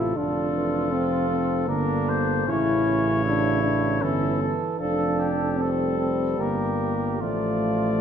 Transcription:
Already playing: tuba A1, trombone C3, trumpet E4 A4, french horn F4
0.16 tuba F1, trombone D3, french horn D4, trumpet F4 A4
0.55 trombone E3
0.92 trombone F3, french horn C4
1.29 french horn C4
1.67 tuba G1, trombone D3, french horn A#3, trumpet D4 A#4
2.09 trumpet C5
2.47 tuba A1, trombone C#3, trumpet C#4 C#5, french horn E4
2.85 trombone C#3
3.24 french horn D4, trumpet E4
3.63 french horn D4
4.02 tuba G1, trombone E3, french horn C#4, trumpet E4 A4
4.40 trombone E3, trumpet A4
4.79 tuba F1, trombone F3, french horn D4, trumpet A4
5.19 trumpet G4
5.57 trombone G3, french horn C4
5.61 trumpet A4
5.98 french horn C4
6.38 tuba G1, french horn A#3, trumpet G4 A#4
7.21 tuba A1, trombone F3, french horn A3, trumpet F4 D5

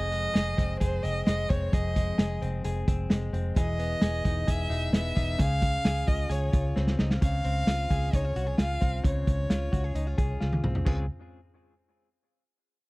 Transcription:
Already playing: fingered electric bass F1, clean electric guitar F2 G#3 C4 G#4, violin D#5
0.11 clean electric guitar G#3, closed hi-hat
0.34 fingered electric bass F1, clean electric guitar G#4, snare, closed hi-hat
0.57 fingered electric bass F1, clean electric guitar C4, kick, snare, closed hi-hat
0.80 fingered electric bass F1, clean electric guitar G#4, violin C5, kick, closed hi-hat
1.03 fingered electric bass F1, clean electric guitar C4, violin D#5, closed hi-hat
1.26 fingered electric bass F1, clean electric guitar G#3, violin D#5, snare, closed hi-hat
1.49 fingered electric bass F1, clean electric guitar C4, violin C#5, kick, closed hi-hat
1.72 fingered electric bass F1, clean electric guitar F2 G#4, violin D#5, kick, closed hi-hat
1.95 clean electric guitar G#3, kick, closed hi-hat
2.18 fingered electric bass F1, clean electric guitar G#4, snare, closed hi-hat
2.42 fingered electric bass F1, clean electric guitar C4, closed hi-hat
2.64 fingered electric bass F1, clean electric guitar G#4, closed hi-hat
2.88 fingered electric bass F1, clean electric guitar C4, kick, closed hi-hat
3.10 fingered electric bass F1, clean electric guitar G#3, snare, closed hi-hat
3.33 fingered electric bass F1, clean electric guitar C4, closed hi-hat
3.56 fingered electric bass E1, clean electric guitar E3 G#4, violin D#5, kick, closed hi-hat
3.79 clean electric guitar B3, closed hi-hat
4.02 fingered electric bass E1, clean electric guitar G#4, snare, closed hi-hat
4.24 fingered electric bass E1, clean electric guitar D#4, kick, snare, closed hi-hat
4.47 fingered electric bass E1, clean electric guitar G#4, violin E5, kick, closed hi-hat
4.70 fingered electric bass E1, clean electric guitar D#4, closed hi-hat
4.92 fingered electric bass E1, clean electric guitar B3, violin E5, snare, closed hi-hat
5.16 fingered electric bass E1, clean electric guitar D#4, kick, closed hi-hat
5.38 fingered electric bass C#2, clean electric guitar C#3 G#4, violin F5, kick, closed hi-hat
5.62 kick, closed hi-hat
5.85 fingered electric bass C#2, clean electric guitar G#4, snare, closed hi-hat
6.07 fingered electric bass C#2, clean electric guitar F4, violin D#5, kick, closed hi-hat
6.30 fingered electric bass C#2, clean electric guitar G#4, violin C#5, closed hi-hat
6.52 fingered electric bass C#2, clean electric guitar F4, kick, closed hi-hat
6.76 fingered electric bass C#2, clean electric guitar C4, snare
6.87 snare
6.99 fingered electric bass C#2, clean electric guitar D#4, snare
7.10 clean electric guitar F4, snare
7.21 fingered electric bass C#2, clean electric guitar C#3, violin F5, kick, closed hi-hat
7.44 fingered electric bass C#2, clean electric guitar C4, closed hi-hat
7.67 fingered electric bass C#2, clean electric guitar F4, snare, closed hi-hat
7.90 fingered electric bass C#2, clean electric guitar G#4, kick, closed hi-hat
8.13 fingered electric bass C#2, clean electric guitar D#4, violin C#5, kick, closed hi-hat
8.25 clean electric guitar F4
8.36 fingered electric bass C2, clean electric guitar F#4, closed hi-hat
8.47 clean electric guitar G#4
8.58 fingered electric bass C#2, clean electric guitar F4, violin F5, snare, closed hi-hat
8.81 fingered electric bass C2, clean electric guitar C4, kick, closed hi-hat
9.04 fingered electric bass C#2, clean electric guitar C#3, violin C#5, kick, closed hi-hat
9.27 fingered electric bass C#2, kick, closed hi-hat
9.50 fingered electric bass C#2, clean electric guitar F4, snare, closed hi-hat
9.72 fingered electric bass C#2, clean electric guitar F#4, kick, closed hi-hat
9.84 clean electric guitar G#4
9.95 fingered electric bass C#2, clean electric guitar D#4, closed hi-hat
10.07 clean electric guitar F4
10.18 fingered electric bass C2, clean electric guitar G#4, kick, closed hi-hat
10.40 fingered electric bass C#2, clean electric guitar F4, snare
10.52 high tom
10.63 fingered electric bass C2, clean electric guitar C4, mid tom
10.75 floor tom
10.85 fingered electric bass C#2, clean electric guitar C#3 G#3 C4 F4 G#4, kick, crash

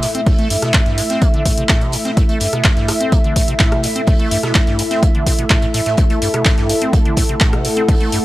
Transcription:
Already playing: analog synth pad A3 E4 E5, ambient pad E4 A4 E5
0.02 acid bass A2, snare, closed hi-hat, open hi-hat
0.15 acid bass C4, closed hi-hat
0.26 acid bass A2, kick, closed hi-hat, open hi-hat
0.39 acid bass A3, closed hi-hat
0.50 acid bass G2, closed hi-hat, open hi-hat
0.62 acid bass B2, cross-stick, snare, closed hi-hat
0.74 acid bass A2, kick, snare, clap, closed hi-hat
0.86 acid bass G2, snare, closed hi-hat
0.98 acid bass A2, closed hi-hat, open hi-hat
1.10 acid bass C4, snare, closed hi-hat
1.22 acid bass A3, kick, closed hi-hat
1.34 acid bass D3, closed hi-hat
1.45 acid bass A2, kick, closed hi-hat, open hi-hat
1.58 acid bass C3, closed hi-hat
1.69 acid bass A2, kick, snare, clap, closed hi-hat
1.81 acid bass C3, closed hi-hat
1.92 acid bass A2, closed hi-hat, open hi-hat
2.05 acid bass C4, snare, closed hi-hat
2.17 acid bass A2, kick, closed hi-hat
2.29 acid bass A3, closed hi-hat
2.40 acid bass G2, closed hi-hat, open hi-hat
2.53 acid bass B2, cross-stick, closed hi-hat
2.64 acid bass A2, kick, snare, clap, closed hi-hat
2.76 acid bass G2, snare, closed hi-hat
2.88 acid bass A2, cross-stick, snare, closed hi-hat, open hi-hat
3.00 acid bass C4, closed hi-hat
3.12 acid bass A3, kick, closed hi-hat
3.24 acid bass D3, closed hi-hat
3.36 acid bass A2, kick, closed hi-hat, open hi-hat
3.48 acid bass C3, closed hi-hat
3.59 acid bass A2, kick, snare, clap, closed hi-hat
3.72 acid bass C3, cross-stick, closed hi-hat
3.83 acid bass A2, snare, closed hi-hat, open hi-hat
3.96 acid bass C4, closed hi-hat
4.07 acid bass A2, kick, closed hi-hat, open hi-hat
4.19 acid bass A3, closed hi-hat
4.31 acid bass G2, closed hi-hat, open hi-hat
4.43 acid bass B2, cross-stick, snare, closed hi-hat
4.55 kick, snare, clap, closed hi-hat
4.67 acid bass G2, snare, closed hi-hat
4.79 acid bass A2, closed hi-hat, open hi-hat
4.90 acid bass C4, snare, closed hi-hat
5.03 acid bass A3, kick, closed hi-hat
5.15 acid bass D3, closed hi-hat
5.26 acid bass C3, kick, closed hi-hat, open hi-hat
5.39 acid bass B2, closed hi-hat
5.50 acid bass A2, kick, snare, clap, closed hi-hat
5.62 acid bass A2, closed hi-hat
5.74 acid bass A2, closed hi-hat, open hi-hat
5.86 acid bass A2, snare, closed hi-hat
5.97 analog synth pad A4, kick, closed hi-hat
6.10 acid bass A3, closed hi-hat
6.22 acid bass G2, closed hi-hat, open hi-hat
6.34 acid bass B2, cross-stick, closed hi-hat
6.45 acid bass A2, kick, snare, clap, closed hi-hat
6.57 acid bass G2, snare, closed hi-hat
6.69 acid bass A2, closed hi-hat, open hi-hat
6.82 acid bass C4, closed hi-hat
6.93 acid bass A3, kick, closed hi-hat
7.05 acid bass D3, closed hi-hat
7.11 ambient pad F#5
7.17 acid bass A2, kick, closed hi-hat, open hi-hat
7.29 acid bass C3, closed hi-hat
7.40 acid bass A2, kick, snare, clap, closed hi-hat
7.53 acid bass C3, cross-stick, closed hi-hat
7.65 acid bass A2, snare, closed hi-hat, open hi-hat
7.77 acid bass C4, closed hi-hat
7.89 acid bass A2, kick, closed hi-hat, open hi-hat
8.01 acid bass A3, closed hi-hat
8.12 acid bass G2, closed hi-hat, open hi-hat

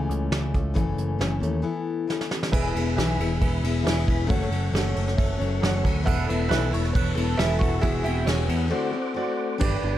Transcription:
Already playing: steel-string acoustic guitar C#3 E3 A3 C#4 A4
0.09 picked electric bass C#2, closed hi-hat
0.31 picked electric bass C#2, steel-string acoustic guitar E3 A3 C#4, snare, closed hi-hat
0.35 steel-string acoustic guitar A4
0.54 picked electric bass C#2, steel-string acoustic guitar A3 C#4 A4, kick, closed hi-hat
0.74 picked electric bass F#1, steel-string acoustic guitar F#2 C#3 E3 A3 C#4 A4, kick, closed hi-hat
0.97 picked electric bass F#1, closed hi-hat
1.19 picked electric bass F#1, steel-string acoustic guitar E3 A3 C#4 A4, snare, closed hi-hat
1.40 picked electric bass D#2, steel-string acoustic guitar E3 A3 C#4 A4, closed hi-hat
1.62 steel-string acoustic guitar E3 B3 E4 A4
2.07 steel-string acoustic guitar E3 B3 E4 A4, snare
2.21 snare
2.31 snare
2.43 snare
2.52 picked electric bass E1, steel-string acoustic guitar E3 B3 E4 G#4, tonewheel organ G#4 E5 B5, grand piano B4 E5 G#5, kick, crash
2.75 picked electric bass E1, steel-string acoustic guitar B3 E4 G#4, ride
2.96 picked electric bass B1, steel-string acoustic guitar E3 B3 E4 G#4, grand piano B4 E5 G#5, snare, ride
3.18 picked electric bass E1, steel-string acoustic guitar B3 E4 G#4, ride
3.41 picked electric bass E1, grand piano B4 E5 G#5, kick, ride
3.62 picked electric bass E1, steel-string acoustic guitar B3 E4 G#4, ride
3.83 picked electric bass E1, steel-string acoustic guitar E3 B3 E4 G#4, grand piano B4 E5 G#5, snare, ride
4.08 picked electric bass E1, kick, ride
4.27 picked electric bass F#1, steel-string acoustic guitar F#2 C#3 F#3 A3 C#4 A4, tonewheel organ A4 F#5 C#6, grand piano A4 C#5 F#5, kick, ride
4.42 snare
4.50 picked electric bass F#1, steel-string acoustic guitar F#3 A3 C#4 A4, ride
4.72 picked electric bass F#1, steel-string acoustic guitar F#3 A3 C#4 A4, grand piano A4 C#5 F#5, snare, ride
4.94 picked electric bass F#1, steel-string acoustic guitar F#3 A3 C#4 A4, ride
5.08 snare
5.17 picked electric bass F#1, grand piano A4 C#5 E5, kick, ride
5.38 picked electric bass F#1, steel-string acoustic guitar F#3 A3 C#4 A4, ride
5.60 picked electric bass F#1, steel-string acoustic guitar F#3 A3 C#4 A4, grand piano A4 C#5 F#5, snare, ride
5.84 picked electric bass D2, kick, ride
6.03 steel-string acoustic guitar E3 B3 E4 A4, grand piano A4 B4 E5, tonewheel organ B4 A5, mandolin F#5, kick
6.07 picked electric bass E1, tonewheel organ E6, crash
6.27 picked electric bass E1, steel-string acoustic guitar B3 E4 A4, mandolin E5, ride
6.48 picked electric bass B1, steel-string acoustic guitar E3 B3 E4 A4, grand piano A4 B4 E5, mandolin B4, snare, ride
6.71 picked electric bass E1, steel-string acoustic guitar B3 E4 A4, mandolin C#5, ride
6.85 snare
6.93 picked electric bass E1, grand piano A4 B4 C#5, mandolin B4, kick, ride
7.15 picked electric bass E1, steel-string acoustic guitar B3 E4 A4, mandolin A4, ride
7.37 picked electric bass E1, steel-string acoustic guitar E3 B3 E4 A4, mandolin E4, grand piano A4 B4 E5, snare, ride
7.59 picked electric bass E1, mandolin F#4, kick, ride
7.81 picked electric bass E1, steel-string acoustic guitar E3 G#3 B3 E4 F#4, mandolin E4, grand piano F#4 G#4 E5, tonewheel organ G#4 F#5 E6, kick, ride
8.04 picked electric bass E1, steel-string acoustic guitar B3 E4 F#4, mandolin C4 E4, ride
8.25 picked electric bass E1, steel-string acoustic guitar G#3 B3 E4 F#4, grand piano F#4 G#4 C#5, snare, ride
8.46 picked electric bass E2, steel-string acoustic guitar B3 E4 F#4, ride
8.68 steel-string acoustic guitar D3 A3 C4 F#4 A4, grand piano F#4 C5 D5, tonewheel organ C5 D6
8.91 steel-string acoustic guitar C4 F#4 A4
9.14 steel-string acoustic guitar A3 C4 F#4 A4, grand piano F#4 C5 D5
9.57 picked electric bass G1, steel-string acoustic guitar G3 D4 G4 B4, grand piano D4 G4 B4 D5, tonewheel organ B4 G5, kick, crash
9.82 picked electric bass G1, steel-string acoustic guitar D4 G4 B4

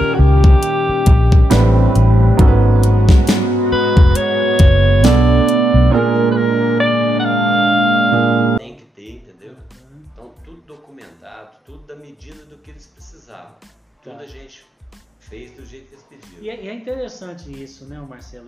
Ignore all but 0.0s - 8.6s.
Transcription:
Already playing: analog synth pad A#2 D#3 C#4 G4 F5, grand piano D#3 A#3 C#4 G4, alto saxophone A#4
0.01 muted fingered electric bass stroke
0.14 alto saxophone F#4
0.19 fingered electric bass C#2, alto saxophone G4
0.44 kick
0.63 closed hi-hat
0.89 muted fingered electric bass stroke
1.06 fingered electric bass A#1, kick, closed hi-hat
1.32 kick
1.50 fingered electric bass A1, grand piano A2 G3 B3 D4 B4, analog synth pad A3 C4, snare, closed hi-hat
1.58 grand piano C4
1.96 fingered electric bass A1, closed hi-hat
2.37 fingered electric bass G#1, grand piano G#2 F#3 B3 C#4 A4, analog synth pad G#3 B3 F#4, kick, closed hi-hat
2.48 grand piano B4
2.83 closed hi-hat
3.09 kick, snare
3.27 snare, closed hi-hat
3.72 alto saxophone B4, muted fingered electric bass stroke
3.97 fingered electric bass F1, kick
4.15 alto saxophone C#5, closed hi-hat
4.59 fingered electric bass F#1, kick, closed hi-hat
5.03 fingered electric bass B1, grand piano B2 B3 D4 A4, analog synth pad A3 D4, alto saxophone D5, snare, closed hi-hat
5.49 closed hi-hat
5.74 fingered electric bass B1
5.90 grand piano A#2 A#3 D4, analog synth pad G#3 A#3 D4, alto saxophone A#4
5.94 grand piano G#4
6.31 alto saxophone B4
6.37 alto saxophone A#4
6.80 alto saxophone D5
7.19 alto saxophone F#5
7.25 alto saxophone F5
8.11 grand piano A#2 A#3 D4 G#4

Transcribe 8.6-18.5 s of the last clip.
tem que ter, entendeu? Uhum. Então tudo documentado, tudo da medida do que eles precisavam. Tudo Tá. a gente fez do jeito que eles pediram. E é, e é interessante isso, né, Marcelo?